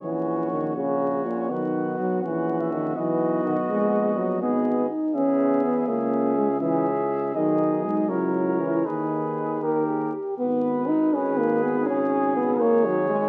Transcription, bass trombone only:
\new Staff \with { instrumentName = "Bass trombone" } { \clef bass \time 6/8 \key b \major \tempo 4. = 82 ais,,2. | b,,4. ais,,4. | b,,4. ais,,4. | \key gis \minor gis,,4 r8 e,4. |
cis,2. | b,,4. cis,4. | dis,4. dis,4 r8 | gis,,2.~ |
gis,,2. | }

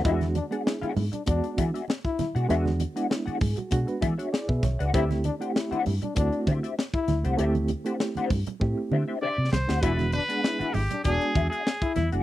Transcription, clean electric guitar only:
\new Staff \with { instrumentName = "Clean electric guitar" } { \time 4/4 \key e \mixolydian \tempo 4 = 98 <d' fis' gis' e''>16 r8 <d' fis' gis' fis''>16 r16 <d' fis' gis' fis''>16 r4 <d' fis' gis' e''>16 <d' fis' gis' e''>16 r8. <d' fis' gis' fis''>16 | <d' fis' gis' e''>16 r8 <d' fis' gis' fis''>16 r16 <d' fis' gis' fis''>16 r4 <d' fis' gis' e''>16 <d' fis' gis' e''>16 r8. <d' fis' gis' fis''>16 | <d' g' c'' e''>16 r8 <d' g' c'' fis''>16 r16 <d' g' c'' fis''>16 r4 <d' g' c'' e''>16 <d' g' c'' e''>16 r8. <d' g' c'' fis''>16 | <d' g' c'' e''>16 r8 <d' g' c'' fis''>16 r16 <d' g' c'' fis''>16 r4 <d' g' c'' e''>16 <d' g' c'' e''>16 <d' g' c'' e''>16 r8 <d' g' c'' fis''>16 |
<d' fis' gis' e''>16 r8 <d' fis' gis' fis''>16 r16 <d' fis' gis' fis''>16 r4 <d' fis' gis' e''>16 <d' fis' gis' e''>16 r8. <d' fis' gis' fis''>16 | }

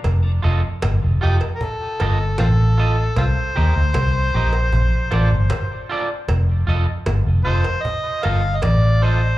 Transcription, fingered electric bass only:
\new Staff \with { instrumentName = "Fingered electric bass" } { \clef bass \time 4/4 \key f \mixolydian \tempo 4 = 77 f,,8 f,,16 r16 g,,16 f,,16 f,,16 r8. g,,8 a,,4 | c,16 r16 ees,16 d,16 c,8 bes,,8 bes,,16 r16 a,,16 g,,16 r4 | f,,8 f,,16 r16 g,,16 f,,16 f,,16 r8. g,,8 a,,4 | }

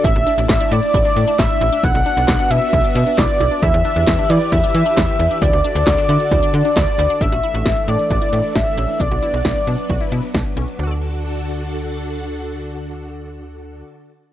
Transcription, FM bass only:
\new Staff \with { instrumentName = "FM bass" } { \clef bass \time 4/4 \key d \major \tempo 4 = 134 a,,16 a,,16 r16 a,,16 a,,16 r16 a,16 r16 a,,16 r16 a,16 r16 a,,16 r16 a,,16 r16 | b,,16 b,,16 r16 b,,16 b,,16 r16 b,16 r16 b,,16 r16 b,16 r16 b,,16 r16 b,,16 r16 | e,16 e,16 r16 e,16 e,16 r16 e16 r16 e,16 r16 e16 r16 e,16 r16 e,16 r16 | d,16 d,16 r16 d,16 d,16 r16 d16 r16 d,16 r16 d16 r16 d,16 r16 d,16 r16 |
a,,16 a,,16 r16 a,,16 a,,16 r16 a,16 r16 a,,16 r16 a,16 r16 a,,16 r16 a,,16 r16 | b,,16 b,,16 r16 b,,16 b,,16 r16 b,16 r16 b,,16 r16 b,16 r16 b,,16 r16 b,,16 r16 | d,1~ | d,1 | }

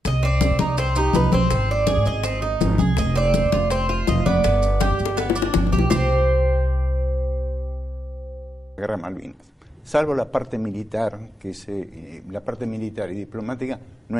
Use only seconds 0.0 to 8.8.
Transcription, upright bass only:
\new Staff \with { instrumentName = "Upright bass" } { \clef bass \time 4/4 \key c \minor \tempo 4 = 164 c,4~ c,16 c16 c,4. c,8 b,,8 | aes,,4~ aes,,16 aes,16 aes,,4. aes,,8 c,8 | f,,4~ f,,16 f,16 f,,4. f,,8 f,,8 | g,,4~ g,,16 g,16 g,,4. g,,8 b,,8 |
c,1~ | c,1 | }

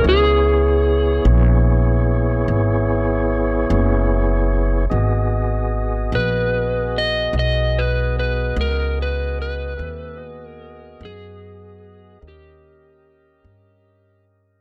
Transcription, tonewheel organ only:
\new Staff \with { instrumentName = "Tonewheel organ" } { \time 12/8 \key gis \minor \tempo 4. = 49 <b e' gis' cis''>1. | <b fis' gis' dis''>1. | <bis g' a' e''>8 <b fis' gis' dis''>2~ <b fis' gis' dis''>8 <cis' g' ais' dis''>2. | }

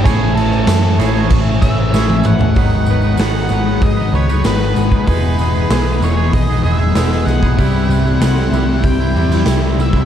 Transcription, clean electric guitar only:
\new Staff \with { instrumentName = "Clean electric guitar" } { \time 4/4 \key gis \phrygian \tempo 4 = 96 <a cis' e' gis' cis''>4. <a cis' e' gis' cis''>4. <a cis' e' gis' cis''>4 | <gis, dis fis b dis' b'>8 <fis b dis' b'>16 <fis b dis' b'>16 <gis, dis fis b dis' b'>8 <fis b dis' b'>16 <fis b dis' b'>8 <fis b dis' b'>16 <fis b dis' b'>16 <fis b dis' b'>16 <gis, dis fis b dis' b'>16 <fis b dis' b'>8 <fis b dis' b'>16 | <e gis b dis' gis'>8 <gis b dis' gis'>16 <b dis' gis'>16 <e gis b dis' gis'>8 <gis b dis' gis'>16 <b dis' gis'>8 <b dis' gis'>16 <gis b dis' gis'>16 <b dis' gis'>16 <e gis b dis' gis'>16 <b dis' gis'>8 <b dis' gis'>16 | <c g e'>8 <c g e'>16 <g e'>16 <c g e'>8 <c g e'>16 <g e'>8 <g e'>16 <c g e'>16 <g e'>16 <c g e'>16 <g e'>8 <g b e'>16 | }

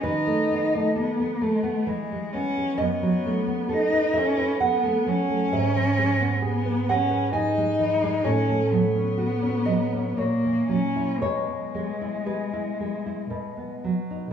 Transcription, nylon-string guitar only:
\new Staff \with { instrumentName = "Nylon-string guitar" } { \time 3/4 \key e \major \tempo 4 = 65 << { b'2. | dis''4. e''8 fis''4 | e''4. fis''8 gis''4 | cis''4. dis''8 cis''4 |
cis''4 b'4 r4 | } \\ { dis16 a16 b16 a16 a'16 b16 a16 b16 e16 gis16 b16 gis16 | fis,16 fis16 a16 b16 a'16 b'16 a'16 b'16 a'16 a16 fis16 a16 | gis,16 e16 gis16 b16 gis'16 b'16 gis'16 b'16 gis'16 gis16 e16 gis16 | a,16 a16 fis16 cis'16 fis'16 cis'16 fis16 cis'16 ais,16 e16 fis16 e'16 |
b,16 b16 gis16 e'16 gis'16 e'16 gis16 e'16 b,16 b16 fis16 dis'16 | } >> }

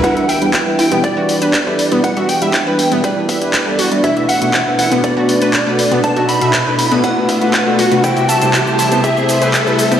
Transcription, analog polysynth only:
\new Staff \with { instrumentName = "Analog polysynth" } { \time 4/4 \key e \minor \tempo 4 = 120 <g d' e' b'>16 <g d' e' e''>16 r16 <g d' e' b'>16 r16 <g d' e' b'>16 r16 <g d' e' b'>16 <g d' e' b'>16 <g d' e' b'>8 <g d' e' b'>16 r16 <g d' e' a'>16 r16 <g d' e' b'>16 | <g d' e' b'>16 <g d' e' e''>16 r16 <g d' e' b'>16 r16 <g d' e' b'>16 r16 <g d' e' b'>16 <g d' e' b'>16 <g d' e' b'>8 <g d' e' b'>16 r16 <g d' e' a'>16 r16 <g d' e' b'>16 | <b, a d' fis' b'>16 <b, a d' fis' e''>16 r16 <b, a d' fis' b'>16 r16 <b, a d' fis' b'>16 r16 <b, a d' fis' b'>16 <b, a d' fis' b'>16 <b, a d' fis' b'>8 <b, a d' fis' b'>16 r16 <b, a d' fis' a'>16 r16 <b, a d' fis' b'>16 | <b, a d' fis' b'>16 <b, a d' fis' e''>16 r16 <b, a d' fis' b'>16 r16 <b, a d' fis' b'>16 r16 <b, a d' fis' b'>16 <b, a d' fis' b'>16 <b, a d' fis' b'>8 <b, a d' fis' b'>16 r16 <b, a d' fis' a'>16 r16 <c a d' fis' b'>16 |
<c a e' g' c''>16 <c a e' g' e''>16 r16 <c a e' g' c''>16 r16 <c a e' g' c''>16 r16 <c a e' g' c''>16 <c a e' g' c''>16 <c a e' g' c''>8 <c a e' g' c''>16 r16 <c a e' g' a'>16 r16 <c a e' g' c''>16 | }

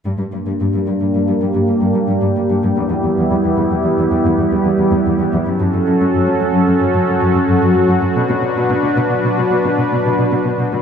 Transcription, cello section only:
\new Staff \with { instrumentName = "Cello section" } { \clef bass \time 5/4 \key g \lydian \tempo 4 = 111 g,16 g,16 g,16 g,16 g,16 g,16 g,16 g,16 g,16 g,16 g,16 g,16 g,16 g,16 g,16 g,16 g,16 g,16 g,16 g,16 | e,16 e,16 e,16 e,16 e,16 e,16 e,16 e,16 e,16 e,16 e,16 e,16 e,16 e,16 e,16 e,16 e,16 e,16 e,16 e,16 | fis,16 fis,16 fis,16 fis,16 fis,16 fis,16 fis,16 fis,16 fis,16 fis,16 fis,16 fis,16 fis,16 fis,16 fis,16 fis,16 fis,16 fis,16 fis,16 fis,16 | b,16 b,16 b,16 b,16 b,16 b,16 b,16 b,16 b,16 b,16 b,16 b,16 b,16 b,16 b,16 b,16 b,16 b,16 b,16 b,16 | }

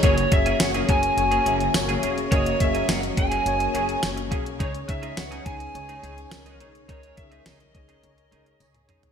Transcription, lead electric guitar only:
\new Staff \with { instrumentName = "Lead electric guitar" } { \time 4/4 \key cis \dorian \tempo 4 = 105 cis''8 e''8 fis''8 gis''2 r8 | cis''8 e''8 fis''8 gis''2 r8 | cis''8 e''8 fis''8 gis''2 r8 | cis''8 e''8 dis''8 dis''2 r8 | }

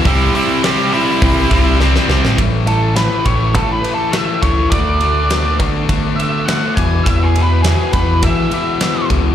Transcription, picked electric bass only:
\new Staff \with { instrumentName = "Picked electric bass" } { \clef bass \time 4/4 \key e \mixolydian \tempo 4 = 103 c,8 r4. c,8 c,4 c,16 a,,16 | a,,4. a,,8 a,8 r4 cis,8 | d,4. d8 d4. e,8 | e,4. e,8 e8 r4 cis,8 | }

